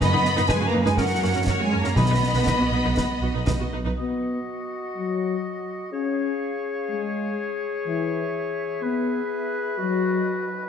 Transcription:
0.00 double bass section F#2, timpani F#2, cello section B3, viola section D#4 B4, violin section D#5 B5, flute section B5, concert bass drum, snare
0.12 double bass section F#2, viola section D#4 B4
0.25 snare
0.36 double bass section F#2, viola section D#4 B4, snare
0.48 double bass section F#2, cello section G#3, viola section D#4 B4, violin section B4 G#5, flute section G#5, concert bass drum, snare
0.60 double bass section F#2, viola section B3 F#4
0.67 cello section A#3, flute section A#5, violin section A#5
0.73 double bass section F#2, viola section D#4 B4
0.83 double bass section F#2, cello section G#3, viola section D#4 B4, violin section G#5, flute section G#5, snare
0.97 double bass section F#2, cello section F#3, viola section C#4 A#4, violin section A#4 F#5, flute section F#5, concert bass drum, snare
1.23 double bass section F#2, viola section A#3 F#4
1.35 double bass section F#2, viola section C#4 A#4
1.47 double bass section F#2, cello section F#3, viola section C#4 A#4, violin section C#5 F#5, flute section F#5, concert bass drum, snare
1.59 double bass section F#2, viola section A#3 F#4, violin section G#5
1.64 cello section G#3, flute section G#5
1.71 double bass section F#2, viola section C#4 A#4
1.79 cello section A#3, violin section A#5, flute section A#5
1.84 double bass section F#2, viola section C#4 A#4, snare
1.95 double bass section B1, timpani B2, cello section B3, viola section D#4 B4, violin section D#5 B5, flute section B5, concert bass drum, snare
2.09 double bass section B1, viola section D#4 B4
2.34 double bass section B1, viola section D#4 B4
2.47 double bass section B1, viola section D#4 B4, concert bass drum, snare
2.60 double bass section B1, viola section B3 F#4
2.71 double bass section B1, viola section D#4 B4
2.85 double bass section B1, viola section D#4 B4
2.97 double bass section B1, viola section D#4 B4, concert bass drum, snare
3.21 double bass section B1, viola section B3 F#4
3.34 double bass section B1, viola section D#4 B4
3.46 double bass section B1, viola section D#4 B4, concert bass drum, snare
3.59 double bass section B1, viola section B3 F#4
3.72 double bass section B1, viola section D#4 B4
3.84 double bass section B1, viola section D#4 B4
3.96 french horn section B3, clarinet F#4, oboe D#5, flute section F#5
4.97 french horn section F#3
5.92 french horn section C#4, clarinet G#4, oboe C#5, flute section F5
6.89 french horn section G#3
7.86 french horn section E3, flute section E5
8.82 french horn section B3, oboe B4
9.78 french horn section F#3, clarinet F#4, flute section D#5

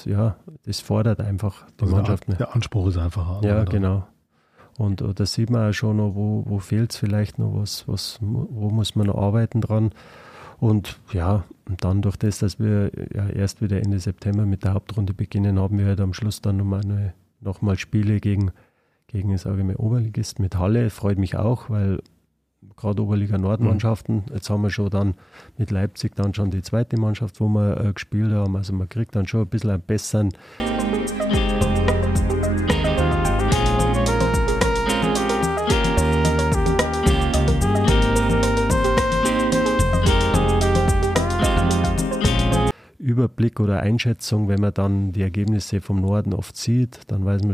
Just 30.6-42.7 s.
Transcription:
Already playing: fretless electric bass G#1, ambient pad G#3 C4 G4, clean electric guitar A#3 C4 D#4 G4
30.67 shaker
30.79 synth arpeggio sound C5, shaker
30.93 synth arpeggio sound G#4, shaker
31.06 fretless electric bass F1, ambient pad F3 G#3 D#4, shaker
31.20 synth arpeggio sound D#5, shaker
31.31 clean electric guitar G#3 C4, synth arpeggio sound G4, kick, shaker
31.35 clean electric guitar D#4 G4
31.49 shaker
31.61 fretless electric bass F1, synth arpeggio sound C5, shaker
31.76 shaker
31.88 synth arpeggio sound D#5, cross-stick, shaker
32.02 synth arpeggio sound C5, shaker
32.15 kick, shaker
32.30 synth arpeggio sound G4, shaker
32.43 synth arpeggio sound D#5, shaker
32.58 shaker
32.68 fretless electric bass D#2, clean electric guitar G#3 C4 D#4 A#4, synth arpeggio sound G#4, kick, cross-stick, shaker
32.81 clean electric guitar G#3 C4, synth arpeggio sound D#5, shaker
32.85 clean electric guitar D#4 G4
32.97 fretless electric bass D#2, muted trumpet F4, synth arpeggio sound C5, shaker
33.11 synth arpeggio sound D#5, kick, shaker
33.25 fretless electric bass G#1, synth arpeggio sound G5, shaker
33.39 synth arpeggio sound G4, muted trumpet G4, shaker
33.49 fretless electric bass A#1, clean electric guitar G#3 C4, synth arpeggio sound G#4, muted trumpet G#4, kick, open hi-hat, shaker
33.53 clean electric guitar C#4 F4
33.66 open hi-hat, shaker
33.79 synth arpeggio sound C5, low conga, shaker
33.94 muted trumpet C#5, shaker
34.06 muted trumpet A#4, synth arpeggio sound C#5, open hi-hat, shaker
34.20 synth arpeggio sound C5, open hi-hat, low conga, shaker
34.34 kick, shaker
34.48 synth arpeggio sound G#4, open hi-hat, shaker
34.61 muted trumpet A#4, synth arpeggio sound C#5, kick, cross-stick, open hi-hat, low conga, shaker
34.76 open hi-hat, shaker
34.86 clean electric guitar G#3 C4 C#4 F4, synth arpeggio sound G#4, shaker
35.02 muted trumpet G#4, low conga, shaker
35.15 muted trumpet G4, synth arpeggio sound C#5, open hi-hat, shaker
35.29 synth arpeggio sound A#4, open hi-hat, shaker
35.43 fretless electric bass D#2, low conga, shaker
35.57 muted trumpet G#4, synth arpeggio sound D#5, shaker
35.67 clean electric guitar A#3 C#4, synth arpeggio sound G4, kick, open hi-hat, shaker
35.71 clean electric guitar F4 G4, muted trumpet A#4
35.84 open hi-hat, low conga, shaker
35.97 fretless electric bass D#2, synth arpeggio sound C#5, shaker
36.13 shaker
36.24 synth arpeggio sound D#5, open hi-hat, low conga, shaker
36.38 synth arpeggio sound C#5, open hi-hat, shaker
36.52 muted trumpet G4, kick, shaker
36.66 synth arpeggio sound G4, open hi-hat, low conga, shaker
36.79 muted trumpet G4, synth arpeggio sound D#5, cross-stick, open hi-hat, shaker
36.94 open hi-hat, shaker
37.03 fretless electric bass C#2, clean electric guitar A#3 C#4, synth arpeggio sound G4, kick, low conga, shaker
37.08 clean electric guitar F4 G4
37.21 shaker
37.34 fretless electric bass C#2, synth arpeggio sound D#5, open hi-hat, shaker
37.48 synth arpeggio sound A#4, kick, open hi-hat, low conga, shaker
37.61 fretless electric bass G2, muted trumpet G#4, shaker
37.75 synth arpeggio sound D#5, shaker
37.85 fretless electric bass G#1, clean electric guitar A#3 C4, synth arpeggio sound G4, muted trumpet A#4, kick, open hi-hat, low conga, shaker
37.89 clean electric guitar D#4 G4
38.02 open hi-hat, shaker
38.15 synth arpeggio sound A#4, shaker
38.30 muted trumpet A#4, low conga, shaker
38.43 synth arpeggio sound C5, open hi-hat, shaker
38.57 synth arpeggio sound A#4, open hi-hat, shaker
38.70 muted trumpet C5, kick, low conga, shaker
38.84 synth arpeggio sound G4, open hi-hat, shaker
38.97 synth arpeggio sound C5, kick, cross-stick, open hi-hat, shaker
39.12 open hi-hat, low conga, shaker
39.23 clean electric guitar A#3 C4 D#4 G4, synth arpeggio sound G4, shaker
39.40 shaker
39.52 synth arpeggio sound C5, muted trumpet C5, open hi-hat, low conga, shaker
39.66 synth arpeggio sound G#4, open hi-hat, shaker
39.79 fretless electric bass F1, shaker
39.93 synth arpeggio sound D#5, low conga, shaker
40.03 clean electric guitar G#3 C4, synth arpeggio sound G4, kick, open hi-hat
40.07 clean electric guitar D#4 G4, muted trumpet A#4, shaker
40.21 open hi-hat, shaker
40.33 fretless electric bass F1, muted trumpet G#4, synth arpeggio sound C5, low conga, shaker
40.49 shaker
40.61 muted trumpet G4, synth arpeggio sound D#5, open hi-hat, shaker
40.75 synth arpeggio sound C5, open hi-hat, low conga, shaker
40.88 kick, shaker
41.03 synth arpeggio sound G4, open hi-hat, shaker
41.15 muted trumpet F4, synth arpeggio sound D#5, cross-stick, open hi-hat, low conga, shaker
41.30 open hi-hat, shaker
41.39 clean electric guitar G#3 C4, synth arpeggio sound D#5, kick
41.43 clean electric guitar D#4 G4, shaker
41.56 fretless electric bass F2, synth arpeggio sound F5, low conga, shaker
41.70 synth arpeggio sound G4, open hi-hat, shaker
41.84 synth arpeggio sound F5, kick, open hi-hat, shaker
41.98 low conga, shaker
42.11 synth arpeggio sound C5, shaker
42.21 fretless electric bass A#1, clean electric guitar G#3 C4, synth arpeggio sound G#4, kick, open hi-hat
42.26 clean electric guitar C#4 F4, shaker
42.39 open hi-hat, shaker
42.52 muted trumpet G#4, synth arpeggio sound C5, low conga, shaker
42.67 shaker

